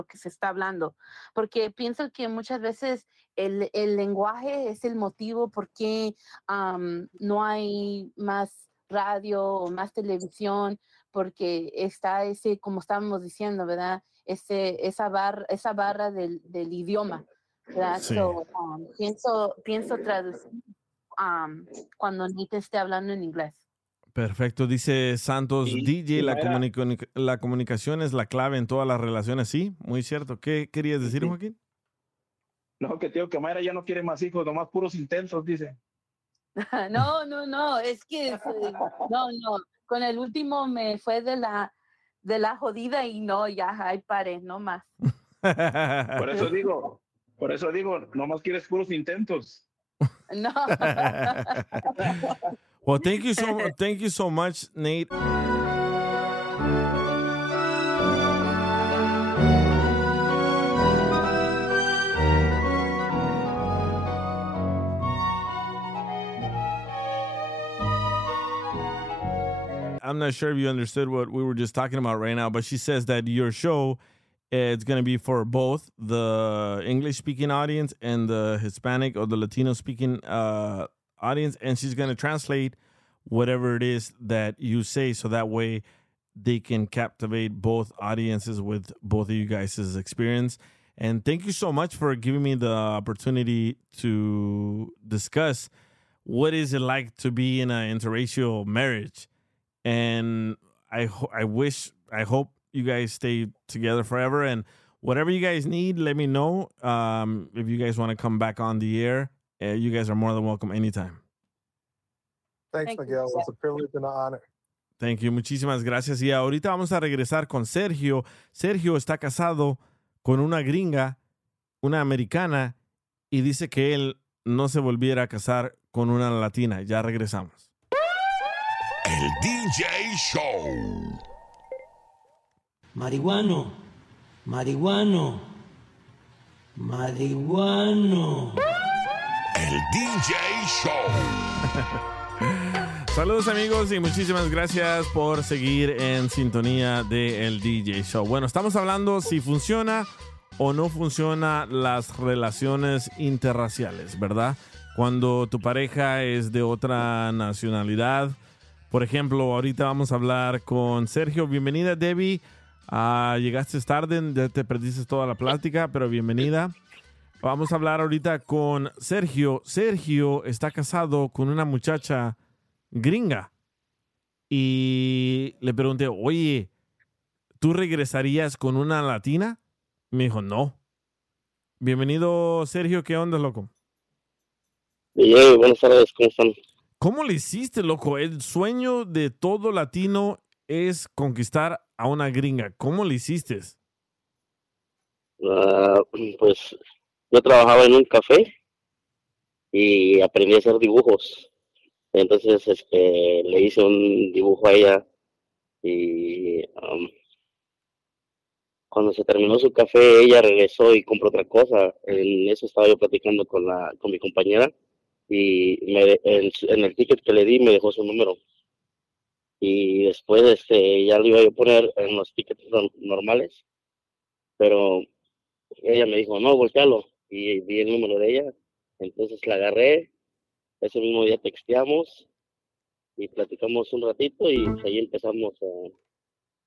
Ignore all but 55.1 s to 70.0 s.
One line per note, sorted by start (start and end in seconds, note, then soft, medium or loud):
55.10 55.21 B2 medium
55.10 57.81 F#3 medium
55.10 55.30 B3 medium
55.10 56.55 B3 medium
55.10 55.41 D4 medium
55.10 55.53 F#4 medium
55.10 56.55 F#4 medium
55.10 55.65 B4 medium
55.10 55.76 D5 medium
55.10 55.88 F#5 medium
55.10 56.55 F#6 medium
55.18 55.58 D2 medium
55.18 55.59 D2 medium
55.18 56.58 D3 medium
55.18 55.58 D3 medium
55.18 56.56 B3 medium
55.18 55.67 B3 medium
55.18 55.67 B4 medium
55.18 55.65 B5 loud
55.18 55.64 B5 medium
55.31 56.60 B3 medium
55.43 56.46 D4 medium
55.54 56.35 F#4 medium
55.65 56.57 F#3 medium
55.65 56.58 F#4 medium
55.65 55.74 F#4 medium
55.65 56.23 B4 medium
55.65 55.74 B4 medium
55.65 56.50 F#5 loud
55.65 56.55 F#5 medium
55.77 56.12 D5 medium
55.89 57.27 F#5 medium
56.01 56.61 B5 medium
56.12 56.20 F#4 medium
56.12 56.20 B4 medium
56.12 57.16 D5 medium
56.25 56.61 B4 medium
56.36 56.93 F#4 medium
56.47 56.82 D4 medium
56.52 56.59 B5 medium
56.57 56.97 D2 medium
56.57 56.97 D2 loud
56.57 56.97 D3 loud
56.57 58.00 D3 medium
56.57 56.93 A3 medium
56.57 59.33 D4 medium
56.57 59.37 D4 medium
56.57 59.33 F#4 medium
56.57 56.93 A4 medium
56.57 56.93 A5 loud
56.57 56.92 A5 medium
56.57 59.33 F#6 medium
56.71 58.20 A3 medium
56.83 57.84 D4 medium
56.94 56.98 C#4 medium
56.94 57.73 F#4 medium
56.94 56.99 C#5 medium
56.94 57.05 C#6 medium
56.94 57.05 C#6 loud
57.05 57.51 D4 medium
57.05 57.15 F#4 medium
57.05 57.61 A4 medium
57.05 57.50 D5 medium
57.05 57.15 D5 medium
57.05 57.52 D6 loud
57.05 57.49 D6 medium
57.17 57.49 D5 medium
57.28 58.78 F#5 medium
57.39 59.38 A5 medium
57.50 57.98 E4 medium
57.50 57.61 F#4 medium
57.50 58.66 D5 medium
57.50 57.61 D5 medium
57.50 57.97 E5 loud
57.50 57.98 E6 loud
57.50 57.94 E6 loud
57.63 58.55 A4 medium
57.74 58.43 F#4 medium
57.85 58.31 D4 medium
57.97 58.36 F#1 medium
57.97 58.36 F#1 loud
57.97 59.38 F#2 medium
57.97 58.37 F#2 loud
57.97 58.44 D4 loud
57.97 58.44 D5 loud
57.97 58.43 D6 loud
57.97 58.41 D6 loud
58.09 59.46 F#3 medium
58.21 59.23 A3 medium
58.32 59.12 D4 medium
58.42 59.35 A3 loud
58.42 58.52 F#4 medium
58.42 59.01 F#4 medium
58.42 59.37 A4 loud
58.42 58.52 D5 medium
58.42 59.35 A5 loud
58.42 59.33 A5 medium
58.56 58.89 A4 medium
58.68 59.39 D5 medium
58.79 60.05 F#5 medium
58.91 58.99 F#4 medium
58.91 58.99 D5 medium
59.02 59.70 F#4 medium
59.13 59.39 D4 medium
59.24 59.38 A3 medium
59.35 59.75 D#2 loud
59.35 59.76 D#2 loud
59.35 60.78 D#3 medium
59.35 59.72 F#3 loud
59.35 61.98 B3 medium
59.35 61.99 B3 medium
59.35 60.73 F#4 medium
59.35 59.73 F#4 loud
59.35 59.71 F#5 loud
59.35 59.69 F#5 medium
59.35 60.72 F#6 medium
59.47 60.78 F#3 medium
59.59 59.81 B3 medium
59.71 59.83 A#3 medium
59.71 60.28 F#4 medium
59.71 59.85 A#4 loud
59.71 59.83 A#5 medium
59.71 59.84 A#5 loud
59.82 60.40 B3 medium
59.82 60.29 B3 medium
59.82 59.92 F#4 medium
59.82 60.31 B4 medium
59.82 59.93 B4 medium
59.82 60.30 B5 loud
59.82 60.27 B5 medium
59.94 60.16 B4 medium
60.06 60.78 F#5 medium
60.18 61.10 B4 medium
60.29 60.76 C#4 loud
60.29 60.51 F#4 medium
60.29 60.38 F#4 medium
60.29 60.38 B4 medium
60.29 60.62 C#5 loud
60.29 60.76 C#6 loud
60.29 60.73 C#6 loud
60.41 60.63 B3 medium
60.52 60.78 F#4 medium
60.65 60.99 B3 medium
60.74 61.15 E1 medium
60.74 61.15 E1 loud
60.74 61.15 E2 loud
60.74 62.18 E3 medium
60.74 61.11 B3 medium
60.74 61.98 G4 medium
60.74 61.10 B4 loud
60.74 61.10 B5 loud
60.74 61.10 B5 medium
60.74 61.88 G6 medium
60.88 62.18 G3 medium
61.00 62.05 B3 medium
61.11 61.17 D#4 medium
61.11 61.34 B4 medium
61.11 61.17 D#5 medium
61.11 61.22 D#6 medium
61.11 61.16 D#6 loud
61.22 61.69 E4 medium
61.22 61.32 G4 medium
61.22 61.32 B4 medium
61.22 61.68 E5 loud
61.22 61.68 E6 loud
61.22 61.67 E6 medium
61.35 61.69 B4 medium
61.58 62.19 G5 medium
61.69 62.16 G4 loud
61.69 61.78 G4 medium
61.69 61.92 B4 medium
61.69 61.78 B4 medium
61.69 62.18 G5 loud
61.69 62.15 G6 loud
61.69 62.14 G6 medium
61.82 62.19 G4 medium
62.06 62.39 B3 medium
62.15 62.55 D#2 medium
62.15 62.56 D#2 medium
62.15 63.13 D#3 medium
62.15 62.51 A#3 loud
62.15 64.49 B3 medium
62.15 63.97 B3 medium
62.15 63.08 F#4 medium
62.15 62.50 A#4 loud
62.15 62.50 A#5 loud
62.15 62.49 A#5 medium
62.15 63.12 B6 medium
62.29 63.12 F#3 medium
62.40 64.56 B3 medium
62.51 62.56 B3 medium
62.51 62.56 B4 medium
62.51 62.73 B4 medium
62.51 62.62 B5 medium
62.51 62.64 B5 medium
62.62 62.98 C#4 medium
62.62 63.12 F#4 medium
62.62 62.72 F#4 medium
62.62 62.72 B4 medium
62.62 62.98 C#5 medium
62.62 62.97 C#6 loud
62.62 62.96 C#6 medium
62.75 63.45 B4 medium
62.87 64.42 B5 medium
62.98 63.10 B3 medium
62.98 63.12 B4 medium
62.98 63.12 F#5 medium
62.98 63.09 B5 medium
62.98 63.03 B5 medium
63.09 63.50 E1 medium
63.09 63.49 E2 medium
63.09 63.60 E3 medium
63.09 63.46 A#3 medium
63.09 63.57 C#4 medium
63.09 63.18 C#4 medium
63.09 63.44 A#4 medium
63.09 63.19 B4 medium
63.09 63.43 A#5 medium
63.09 63.45 A#5 medium
63.09 63.57 C#6 medium
63.22 63.60 G#3 medium
63.34 63.60 C#4 soft
63.45 63.57 G#3 medium
63.45 63.51 G#4 medium
63.45 64.05 B4 medium
63.45 63.57 G#5 medium
63.45 63.56 G#5 medium
63.56 63.98 F#1 medium
63.56 64.53 F#2 medium
63.56 63.98 F#2 medium
63.56 64.05 G#3 medium
63.56 64.52 D#4 medium
63.56 64.04 G#4 medium
63.56 64.05 G#5 medium
63.56 64.04 G#5 medium
63.56 64.54 D#6 medium
63.70 64.56 D#3 medium
63.82 64.77 F#3 soft
63.94 64.56 D#4 soft
64.05 64.54 F#3 medium
64.05 64.45 B3 medium
64.05 64.14 D#4 medium
64.05 64.53 F#4 medium
64.05 64.15 B4 medium
64.05 64.56 B4 medium
64.05 64.54 F#5 medium
64.05 64.51 F#5 soft
64.18 65.94 F#4 medium
64.30 64.56 D#5 medium
64.43 64.53 D#4 medium
64.43 64.56 B5 medium
64.52 64.94 F#1 medium
64.52 64.93 F#2 medium
64.52 65.04 F#2 medium
64.52 64.77 A#3 medium
64.52 64.77 C#4 medium
64.52 64.62 C#4 medium
64.52 65.01 E4 medium
64.52 64.62 A#4 medium
64.52 64.78 C#6 medium
64.66 65.04 C#3 soft
64.78 65.25 F#3 soft
64.90 65.04 C#4 medium
65.00 65.39 B1 medium
65.00 65.39 B2 medium
65.00 66.44 B2 medium
65.00 65.92 F#4 medium
65.00 65.46 A#5 medium
65.00 65.49 C#6 loud
65.00 65.46 C#6 medium
65.26 66.44 F#3 soft
65.47 66.18 D#4 soft
65.47 65.83 D#5 medium
65.47 65.82 F#5 medium
65.47 65.83 B5 medium
65.47 65.82 B5 medium
65.73 66.44 B4 soft
65.83 65.95 F#5 medium
65.83 65.89 A#5 medium
65.83 65.95 A#5 medium
65.94 66.44 F#4 medium
65.94 66.41 G#4 medium
65.94 66.30 D#5 medium
65.94 65.99 E5 medium
65.94 66.00 G#5 medium
65.94 66.07 G#5 medium
66.07 66.39 D#5 medium
66.07 66.41 F#5 medium
66.19 66.87 D#4 soft
66.40 66.79 A#1 medium
66.40 66.79 A#2 medium
66.40 67.83 A#2 medium
66.40 66.87 A#4 medium
66.40 66.45 D#5 medium
66.40 66.47 G5 medium
66.40 66.53 G5 medium
66.52 66.88 E5 medium
66.52 66.87 G#5 medium
66.66 67.83 A#3 soft
66.87 67.56 D#4 medium
66.87 67.22 C#5 medium
66.87 67.34 C#5 medium
66.87 67.57 D#5 medium
66.87 67.56 G5 medium
66.87 67.54 G5 medium
67.12 67.83 C#5 medium
67.33 67.83 A#4 medium
67.33 67.68 C#5 medium
67.33 68.25 D#5 medium
67.58 68.26 D#4 medium
67.80 68.17 G#1 medium
67.80 68.17 G#2 medium
67.80 68.76 G#2 medium
67.80 68.24 B5 medium
67.80 68.23 D#6 medium
67.80 68.23 D#6 loud
68.04 69.23 B3 medium
68.25 68.96 D#4 medium
68.25 68.62 B4 medium
68.25 68.74 B4 medium
68.25 68.62 A#5 medium
68.25 68.63 C#6 medium
68.25 68.60 C#6 medium
68.51 69.24 B4 medium
68.62 68.74 G#5 medium
68.62 68.72 B5 medium
68.62 68.73 B5 medium
68.72 69.11 E1 medium
68.72 69.11 E2 medium
68.72 69.23 E2 medium
68.72 69.09 G#4 medium
68.72 69.21 G#4 medium
68.72 69.09 F#5 medium
68.72 69.08 A#5 medium
68.97 69.23 D#4 soft
68.97 69.23 G#4 soft
69.09 69.21 E5 medium
69.09 69.20 G#5 medium
69.09 69.15 G#5 medium
69.20 69.59 F#1 medium
69.20 69.98 F#2 soft
69.20 69.59 F#2 medium
69.20 69.98 A#4 medium
69.20 69.68 C#5 medium
69.20 69.67 F#5 medium
69.20 69.66 F#5 medium
69.45 69.98 A#3 soft
69.68 69.98 C#3 medium
69.68 69.98 C#4 soft
69.68 69.98 A#4 soft
69.68 69.81 C#5 medium
69.68 69.74 E5 medium
69.68 69.80 E5 medium
69.81 69.87 B4 soft
69.81 69.92 D#5 medium
69.81 69.87 D#5 medium
69.92 69.98 F#4 soft
69.92 69.98 C#5 soft
69.92 69.98 E5 medium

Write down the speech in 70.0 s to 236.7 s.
I'm not sure if you understood what we were just talking about right now, but she says that your show uh, it's going to be for both the English speaking audience and the Hispanic or the Latino speaking uh, audience, and she's going to translate whatever it is that you say, so that way they can captivate both audiences with both of you guys' experience. And thank you so much for giving me the opportunity to discuss what is it like to be in an interracial marriage and i ho- i wish i hope you guys stay together forever and whatever you guys need let me know um, if you guys want to come back on the air uh, you guys are more than welcome anytime Thanks, Thank Miguel. It was a privilege and an honor. Thank you, muchísimas gracias. Y ahorita vamos a regresar con Sergio. Sergio está casado con una gringa, una americana, y dice que él no se volviera a casar con una latina. Ya regresamos. El DJ Show. Marihuano, marihuano, marihuano. El DJ Show. Saludos amigos y muchísimas gracias por seguir en sintonía de el DJ Show. Bueno, estamos hablando si funciona o no funciona las relaciones interraciales, ¿verdad? Cuando tu pareja es de otra nacionalidad. Por ejemplo, ahorita vamos a hablar con Sergio. Bienvenida, Debbie. Ah, llegaste tarde, ya te perdiste toda la plática, pero bienvenida. Vamos a hablar ahorita con Sergio. Sergio está casado con una muchacha gringa. Y le pregunté, oye, ¿tú regresarías con una latina? Me dijo, no. Bienvenido, Sergio. ¿Qué onda, loco? Buenas tardes, ¿cómo están? ¿Cómo le hiciste, loco? El sueño de todo latino es conquistar a una gringa. ¿Cómo le hiciste? Ah, pues yo trabajaba en un café y aprendí a hacer dibujos. Entonces este, le hice un dibujo a ella y am, cuando se terminó su café ella regresó y compró otra cosa. En eso estaba yo platicando con, la, con mi compañera y me, en, en el ticket que le di me dejó su número. Y después este, ya lo iba a poner en los tickets no- normales, pero ella me dijo, no, voltealo. Y vi el número de ella. Entonces la agarré. Ese mismo día texteamos y platicamos un ratito y ahí empezamos eh,